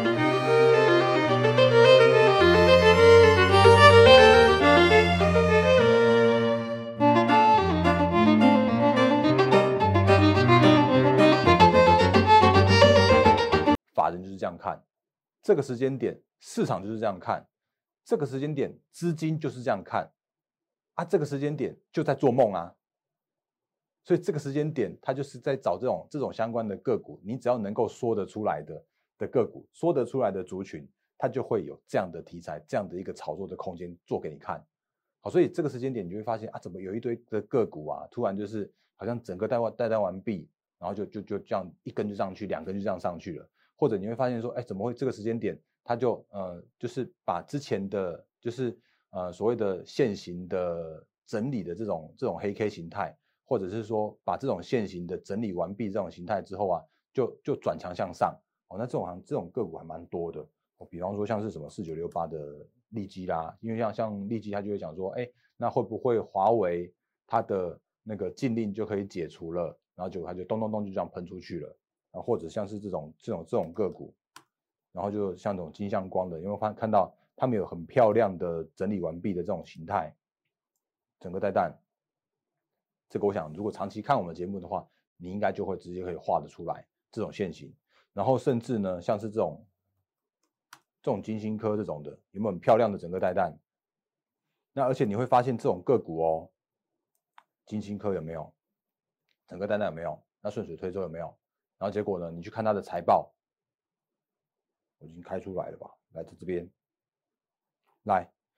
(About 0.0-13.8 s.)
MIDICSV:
0, 0, Header, 1, 5, 480
1, 0, Start_track
1, 0, Key_signature, -2, "major"
1, 0, Tempo, 556070
1, 149, Time_signature, 2, 2, 24, 8
1, 3989, Tempo, 589971
1, 6389, Tempo, 555042
1, 11734, End_track
2, 0, Start_track
2, 0, Title_t, "Violin"
2, 0, Program_c, 0, 40
2, 0, Note_on_c, 0, 77, 44
2, 127, Note_off_c, 0, 77, 0
2, 144, Note_on_c, 0, 79, 53
2, 617, Note_off_c, 0, 79, 0
2, 630, Note_on_c, 0, 72, 53
2, 1105, Note_off_c, 0, 72, 0
2, 1110, Note_on_c, 0, 74, 52
2, 1601, Note_on_c, 0, 75, 59
2, 1614, Note_off_c, 0, 74, 0
2, 2072, Note_on_c, 0, 84, 74
2, 2084, Note_off_c, 0, 75, 0
2, 3024, Note_off_c, 0, 84, 0
2, 3028, Note_on_c, 0, 82, 81
2, 3493, Note_off_c, 0, 82, 0
2, 3504, Note_on_c, 0, 79, 81
2, 3979, Note_off_c, 0, 79, 0
2, 3989, Note_on_c, 0, 77, 76
2, 4464, Note_on_c, 0, 75, 62
2, 4476, Note_off_c, 0, 77, 0
2, 4945, Note_on_c, 0, 74, 48
2, 4957, Note_off_c, 0, 75, 0
2, 5686, Note_off_c, 0, 74, 0
2, 6155, Note_on_c, 0, 77, 52
2, 6264, Note_off_c, 0, 77, 0
2, 6623, Note_on_c, 0, 77, 49
2, 6740, Note_off_c, 0, 77, 0
2, 7109, Note_on_c, 0, 77, 55
2, 7225, Note_off_c, 0, 77, 0
2, 7591, Note_on_c, 0, 74, 56
2, 7704, Note_off_c, 0, 74, 0
2, 8075, Note_on_c, 0, 75, 62
2, 8188, Note_off_c, 0, 75, 0
2, 8552, Note_on_c, 0, 75, 60
2, 8667, Note_off_c, 0, 75, 0
2, 9031, Note_on_c, 0, 74, 69
2, 9142, Note_off_c, 0, 74, 0
2, 9511, Note_on_c, 0, 75, 67
2, 9623, Note_off_c, 0, 75, 0
2, 9745, Note_on_c, 0, 69, 65
2, 9794, Note_off_c, 0, 69, 0
2, 9876, Note_on_c, 0, 72, 58
2, 9923, Note_off_c, 0, 72, 0
2, 9995, Note_on_c, 0, 75, 58
2, 10041, Note_off_c, 0, 75, 0
2, 10103, Note_on_c, 0, 72, 65
2, 10151, Note_off_c, 0, 72, 0
2, 10216, Note_on_c, 0, 69, 79
2, 10265, Note_off_c, 0, 69, 0
2, 10337, Note_on_c, 0, 72, 61
2, 10386, Note_off_c, 0, 72, 0
2, 10584, Note_on_c, 0, 72, 75
2, 10631, Note_off_c, 0, 72, 0
2, 10701, Note_on_c, 0, 67, 68
2, 10749, Note_off_c, 0, 67, 0
2, 10818, Note_on_c, 0, 70, 61
2, 10866, Note_off_c, 0, 70, 0
2, 10934, Note_on_c, 0, 74, 58
2, 10983, Note_off_c, 0, 74, 0
2, 11054, Note_on_c, 0, 70, 57
2, 11104, Note_off_c, 0, 70, 0
2, 11184, Note_on_c, 0, 67, 70
2, 11232, Note_off_c, 0, 67, 0
2, 11299, Note_on_c, 0, 70, 61
2, 11348, Note_off_c, 0, 70, 0
2, 11541, Note_on_c, 0, 70, 64
2, 11590, Note_off_c, 0, 70, 0
2, 11662, Note_on_c, 0, 74, 63
2, 11734, Note_off_c, 0, 74, 0
2, 11734, End_track
3, 0, Start_track
3, 0, Title_t, "Violin"
3, 0, Program_c, 1, 40
3, 0, Note_on_c, 1, 74, 43
3, 136, Note_off_c, 1, 74, 0
3, 141, Note_on_c, 1, 75, 51
3, 1115, Note_on_c, 1, 74, 59
3, 1128, Note_off_c, 1, 75, 0
3, 1598, Note_on_c, 1, 75, 53
3, 1610, Note_off_c, 1, 74, 0
3, 2073, Note_off_c, 1, 75, 0
3, 2078, Note_on_c, 1, 75, 66
3, 2546, Note_off_c, 1, 75, 0
3, 2558, Note_on_c, 1, 74, 64
3, 3019, Note_off_c, 1, 74, 0
3, 3030, Note_on_c, 1, 74, 71
3, 3505, Note_on_c, 1, 79, 68
3, 3518, Note_off_c, 1, 74, 0
3, 3980, Note_off_c, 1, 79, 0
3, 3985, Note_on_c, 1, 77, 66
3, 4462, Note_on_c, 1, 75, 61
3, 4474, Note_off_c, 1, 77, 0
3, 4946, Note_on_c, 1, 74, 52
3, 4959, Note_off_c, 1, 75, 0
3, 5759, Note_off_c, 1, 74, 0
3, 5927, Note_on_c, 1, 62, 75
3, 6035, Note_off_c, 1, 62, 0
3, 6051, Note_on_c, 1, 65, 65
3, 6096, Note_off_c, 1, 65, 0
3, 6164, Note_on_c, 1, 69, 58
3, 6392, Note_on_c, 1, 67, 59
3, 6405, Note_off_c, 1, 69, 0
3, 6517, Note_on_c, 1, 63, 57
3, 6530, Note_off_c, 1, 67, 0
3, 6617, Note_off_c, 1, 63, 0
3, 6622, Note_on_c, 1, 65, 64
3, 6672, Note_off_c, 1, 65, 0
3, 6751, Note_on_c, 1, 62, 57
3, 6800, Note_off_c, 1, 62, 0
3, 6865, Note_on_c, 1, 65, 79
3, 6986, Note_off_c, 1, 65, 0
3, 6991, Note_on_c, 1, 63, 63
3, 7040, Note_off_c, 1, 63, 0
3, 7102, Note_on_c, 1, 62, 59
3, 7235, Note_on_c, 1, 60, 60
3, 7248, Note_off_c, 1, 62, 0
3, 7346, Note_on_c, 1, 58, 62
3, 7359, Note_off_c, 1, 60, 0
3, 7466, Note_off_c, 1, 58, 0
3, 7471, Note_on_c, 1, 62, 66
3, 7575, Note_off_c, 1, 62, 0
3, 7581, Note_on_c, 1, 60, 68
3, 7713, Note_on_c, 1, 62, 62
3, 7726, Note_off_c, 1, 60, 0
3, 7823, Note_off_c, 1, 62, 0
3, 7828, Note_on_c, 1, 63, 77
3, 7878, Note_off_c, 1, 63, 0
3, 7957, Note_on_c, 1, 67, 70
3, 8005, Note_off_c, 1, 67, 0
3, 8070, Note_on_c, 1, 70, 62
3, 8139, Note_off_c, 1, 70, 0
3, 8317, Note_on_c, 1, 69, 66
3, 8365, Note_off_c, 1, 69, 0
3, 8441, Note_on_c, 1, 65, 67
3, 8489, Note_off_c, 1, 65, 0
3, 8546, Note_on_c, 1, 67, 85
3, 8664, Note_off_c, 1, 67, 0
3, 8669, Note_on_c, 1, 63, 70
3, 8788, Note_off_c, 1, 63, 0
3, 8793, Note_on_c, 1, 67, 89
3, 8841, Note_off_c, 1, 67, 0
3, 8915, Note_on_c, 1, 65, 79
3, 9018, Note_off_c, 1, 65, 0
3, 9024, Note_on_c, 1, 63, 72
3, 9156, Note_on_c, 1, 62, 73
3, 9169, Note_off_c, 1, 63, 0
3, 9260, Note_off_c, 1, 62, 0
3, 9265, Note_on_c, 1, 60, 79
3, 9385, Note_off_c, 1, 60, 0
3, 9390, Note_on_c, 1, 62, 64
3, 9439, Note_off_c, 1, 62, 0
3, 9503, Note_on_c, 1, 63, 82
3, 9634, Note_on_c, 1, 67, 79
3, 9647, Note_off_c, 1, 63, 0
3, 9748, Note_off_c, 1, 67, 0
3, 9753, Note_on_c, 1, 65, 107
3, 9800, Note_off_c, 1, 65, 0
3, 9871, Note_on_c, 1, 69, 81
3, 9918, Note_off_c, 1, 69, 0
3, 9982, Note_on_c, 1, 72, 85
3, 10102, Note_on_c, 1, 69, 85
3, 10115, Note_off_c, 1, 72, 0
3, 10202, Note_off_c, 1, 69, 0
3, 10207, Note_on_c, 1, 70, 84
3, 10258, Note_off_c, 1, 70, 0
3, 10338, Note_on_c, 1, 67, 85
3, 10386, Note_off_c, 1, 67, 0
3, 10450, Note_on_c, 1, 69, 96
3, 10573, Note_off_c, 1, 69, 0
3, 10581, Note_on_c, 1, 66, 79
3, 10628, Note_off_c, 1, 66, 0
3, 10685, Note_on_c, 1, 67, 101
3, 10736, Note_off_c, 1, 67, 0
3, 10810, Note_on_c, 1, 70, 96
3, 10923, Note_on_c, 1, 74, 88
3, 10936, Note_off_c, 1, 70, 0
3, 11046, Note_on_c, 1, 70, 93
3, 11059, Note_off_c, 1, 74, 0
3, 11161, Note_on_c, 1, 72, 84
3, 11174, Note_off_c, 1, 70, 0
3, 11289, Note_off_c, 1, 72, 0
3, 11294, Note_on_c, 1, 69, 74
3, 11344, Note_off_c, 1, 69, 0
3, 11408, Note_on_c, 1, 70, 85
3, 11460, Note_off_c, 1, 70, 0
3, 11536, Note_on_c, 1, 67, 71
3, 11586, Note_off_c, 1, 67, 0
3, 11657, Note_on_c, 1, 62, 91
3, 11708, Note_off_c, 1, 62, 0
3, 11734, End_track
4, 0, Start_track
4, 0, Title_t, "Viola"
4, 0, Program_c, 2, 41
4, 39, Note_on_c, 2, 65, 64
4, 85, Note_off_c, 2, 65, 0
4, 153, Note_on_c, 2, 63, 62
4, 269, Note_off_c, 2, 63, 0
4, 277, Note_on_c, 2, 67, 65
4, 323, Note_off_c, 2, 67, 0
4, 396, Note_on_c, 2, 70, 65
4, 635, Note_on_c, 2, 69, 70
4, 648, Note_off_c, 2, 70, 0
4, 759, Note_on_c, 2, 65, 69
4, 772, Note_off_c, 2, 69, 0
4, 869, Note_on_c, 2, 67, 69
4, 882, Note_off_c, 2, 65, 0
4, 996, Note_on_c, 2, 63, 64
4, 1009, Note_off_c, 2, 67, 0
4, 1106, Note_off_c, 2, 63, 0
4, 1111, Note_on_c, 2, 67, 72
4, 1161, Note_off_c, 2, 67, 0
4, 1240, Note_on_c, 2, 69, 66
4, 1288, Note_off_c, 2, 69, 0
4, 1357, Note_on_c, 2, 72, 82
4, 1406, Note_off_c, 2, 72, 0
4, 1483, Note_on_c, 2, 70, 81
4, 1594, Note_on_c, 2, 72, 92
4, 1607, Note_off_c, 2, 70, 0
4, 1718, Note_off_c, 2, 72, 0
4, 1721, Note_on_c, 2, 70, 70
4, 1769, Note_off_c, 2, 70, 0
4, 1840, Note_on_c, 2, 69, 78
4, 1962, Note_on_c, 2, 67, 87
4, 1975, Note_off_c, 2, 69, 0
4, 2073, Note_on_c, 2, 65, 87
4, 2086, Note_off_c, 2, 67, 0
4, 2193, Note_on_c, 2, 69, 79
4, 2206, Note_off_c, 2, 65, 0
4, 2306, Note_off_c, 2, 69, 0
4, 2311, Note_on_c, 2, 72, 91
4, 2360, Note_off_c, 2, 72, 0
4, 2438, Note_on_c, 2, 69, 83
4, 2548, Note_off_c, 2, 69, 0
4, 2553, Note_on_c, 2, 70, 88
4, 2788, Note_on_c, 2, 69, 78
4, 2801, Note_off_c, 2, 70, 0
4, 2905, Note_off_c, 2, 69, 0
4, 2910, Note_on_c, 2, 66, 85
4, 2957, Note_off_c, 2, 66, 0
4, 3022, Note_on_c, 2, 67, 99
4, 3145, Note_on_c, 2, 70, 88
4, 3158, Note_off_c, 2, 67, 0
4, 3258, Note_off_c, 2, 70, 0
4, 3264, Note_on_c, 2, 74, 110
4, 3380, Note_off_c, 2, 74, 0
4, 3387, Note_on_c, 2, 70, 85
4, 3503, Note_on_c, 2, 72, 106
4, 3516, Note_off_c, 2, 70, 0
4, 3619, Note_off_c, 2, 72, 0
4, 3624, Note_on_c, 2, 69, 83
4, 3740, Note_on_c, 2, 70, 80
4, 3753, Note_off_c, 2, 69, 0
4, 3862, Note_off_c, 2, 70, 0
4, 3867, Note_on_c, 2, 67, 82
4, 3915, Note_off_c, 2, 67, 0
4, 3984, Note_on_c, 2, 62, 84
4, 4107, Note_on_c, 2, 65, 74
4, 4119, Note_off_c, 2, 62, 0
4, 4212, Note_off_c, 2, 65, 0
4, 4217, Note_on_c, 2, 69, 84
4, 4282, Note_off_c, 2, 69, 0
4, 4454, Note_on_c, 2, 67, 69
4, 4502, Note_off_c, 2, 67, 0
4, 4577, Note_on_c, 2, 70, 67
4, 4625, Note_off_c, 2, 70, 0
4, 4696, Note_on_c, 2, 69, 73
4, 4816, Note_off_c, 2, 69, 0
4, 4824, Note_on_c, 2, 72, 72
4, 4944, Note_on_c, 2, 70, 71
4, 4957, Note_off_c, 2, 72, 0
4, 5437, Note_off_c, 2, 70, 0
4, 6158, Note_on_c, 2, 62, 52
4, 6266, Note_off_c, 2, 62, 0
4, 6635, Note_on_c, 2, 62, 49
4, 6747, Note_off_c, 2, 62, 0
4, 7122, Note_on_c, 2, 60, 55
4, 7232, Note_off_c, 2, 60, 0
4, 7595, Note_on_c, 2, 58, 47
4, 7706, Note_off_c, 2, 58, 0
4, 8079, Note_on_c, 2, 55, 59
4, 8190, Note_off_c, 2, 55, 0
4, 8558, Note_on_c, 2, 55, 60
4, 8670, Note_off_c, 2, 55, 0
4, 9036, Note_on_c, 2, 55, 69
4, 9144, Note_off_c, 2, 55, 0
4, 9507, Note_on_c, 2, 55, 64
4, 9621, Note_off_c, 2, 55, 0
4, 9752, Note_on_c, 2, 51, 70
4, 9800, Note_off_c, 2, 51, 0
4, 9871, Note_on_c, 2, 53, 51
4, 9918, Note_off_c, 2, 53, 0
4, 9984, Note_on_c, 2, 57, 61
4, 10032, Note_off_c, 2, 57, 0
4, 10104, Note_on_c, 2, 53, 52
4, 10152, Note_off_c, 2, 53, 0
4, 10223, Note_on_c, 2, 54, 83
4, 10271, Note_off_c, 2, 54, 0
4, 10344, Note_on_c, 2, 57, 62
4, 10392, Note_off_c, 2, 57, 0
4, 10584, Note_on_c, 2, 57, 55
4, 10631, Note_off_c, 2, 57, 0
4, 10698, Note_on_c, 2, 50, 67
4, 10746, Note_off_c, 2, 50, 0
4, 10817, Note_on_c, 2, 55, 57
4, 10866, Note_off_c, 2, 55, 0
4, 10940, Note_on_c, 2, 58, 57
4, 10989, Note_off_c, 2, 58, 0
4, 11056, Note_on_c, 2, 55, 57
4, 11106, Note_off_c, 2, 55, 0
4, 11177, Note_on_c, 2, 51, 83
4, 11227, Note_off_c, 2, 51, 0
4, 11298, Note_on_c, 2, 51, 62
4, 11347, Note_off_c, 2, 51, 0
4, 11540, Note_on_c, 2, 51, 60
4, 11589, Note_off_c, 2, 51, 0
4, 11661, Note_on_c, 2, 58, 62
4, 11734, Note_off_c, 2, 58, 0
4, 11734, End_track
5, 0, Start_track
5, 0, Title_t, "Cello"
5, 0, Program_c, 3, 42
5, 0, Note_on_c, 3, 46, 49
5, 144, Note_on_c, 3, 48, 52
5, 157, Note_off_c, 3, 46, 0
5, 1103, Note_off_c, 3, 48, 0
5, 1108, Note_on_c, 3, 47, 53
5, 1594, Note_on_c, 3, 48, 56
5, 1607, Note_off_c, 3, 47, 0
5, 2069, Note_off_c, 3, 48, 0
5, 2074, Note_on_c, 3, 41, 61
5, 2553, Note_on_c, 3, 42, 61
5, 2566, Note_off_c, 3, 41, 0
5, 3026, Note_on_c, 3, 43, 70
5, 3039, Note_off_c, 3, 42, 0
5, 3500, Note_on_c, 3, 39, 66
5, 3513, Note_off_c, 3, 43, 0
5, 3983, Note_off_c, 3, 39, 0
5, 3988, Note_on_c, 3, 41, 62
5, 4939, Note_on_c, 3, 46, 58
5, 4951, Note_off_c, 3, 41, 0
5, 5755, Note_off_c, 3, 46, 0
5, 5921, Note_on_c, 3, 46, 57
5, 6310, Note_off_c, 3, 46, 0
5, 6384, Note_on_c, 3, 41, 57
5, 6791, Note_off_c, 3, 41, 0
5, 6871, Note_on_c, 3, 45, 57
5, 7275, Note_off_c, 3, 45, 0
5, 7357, Note_on_c, 3, 46, 56
5, 7754, Note_off_c, 3, 46, 0
5, 7834, Note_on_c, 3, 48, 57
5, 8237, Note_off_c, 3, 48, 0
5, 8316, Note_on_c, 3, 43, 62
5, 8717, Note_off_c, 3, 43, 0
5, 8797, Note_on_c, 3, 47, 67
5, 9190, Note_off_c, 3, 47, 0
5, 9268, Note_on_c, 3, 48, 66
5, 9671, Note_off_c, 3, 48, 0
5, 9746, Note_on_c, 3, 41, 78
5, 9795, Note_off_c, 3, 41, 0
5, 9868, Note_on_c, 3, 41, 54
5, 9916, Note_off_c, 3, 41, 0
5, 9986, Note_on_c, 3, 41, 55
5, 10034, Note_off_c, 3, 41, 0
5, 10105, Note_on_c, 3, 41, 62
5, 10152, Note_off_c, 3, 41, 0
5, 10219, Note_on_c, 3, 42, 72
5, 10268, Note_off_c, 3, 42, 0
5, 10341, Note_on_c, 3, 42, 61
5, 10389, Note_off_c, 3, 42, 0
5, 10576, Note_on_c, 3, 42, 63
5, 10625, Note_off_c, 3, 42, 0
5, 10691, Note_on_c, 3, 43, 77
5, 10741, Note_off_c, 3, 43, 0
5, 10813, Note_on_c, 3, 43, 64
5, 10862, Note_off_c, 3, 43, 0
5, 10932, Note_on_c, 3, 43, 54
5, 10982, Note_off_c, 3, 43, 0
5, 11056, Note_on_c, 3, 43, 56
5, 11105, Note_off_c, 3, 43, 0
5, 11177, Note_on_c, 3, 39, 70
5, 11226, Note_off_c, 3, 39, 0
5, 11299, Note_on_c, 3, 39, 58
5, 11348, Note_off_c, 3, 39, 0
5, 11542, Note_on_c, 3, 39, 52
5, 11591, Note_off_c, 3, 39, 0
5, 11659, Note_on_c, 3, 41, 67
5, 11734, Note_off_c, 3, 41, 0
5, 11734, End_track
0, 0, End_of_file